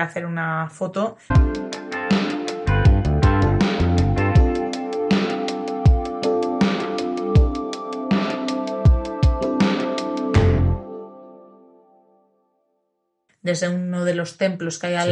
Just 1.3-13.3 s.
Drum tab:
HH |xxxxxxxxxxxxxxxx|xxxxxxxxxxxxxxxx|xxxxxxxxxxxxxxxx|----------------|
CP |----------------|----------------|----------------|x---------------|
SD |----o-------o---|----o-------o---|----o-------o---|o---------------|
FT |----------------|----------------|----------------|o---------------|
BD |o-------o-o-----|o-------o-------|o-------o-o-----|----------------|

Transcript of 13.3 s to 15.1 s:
desde uno de los templos que hay al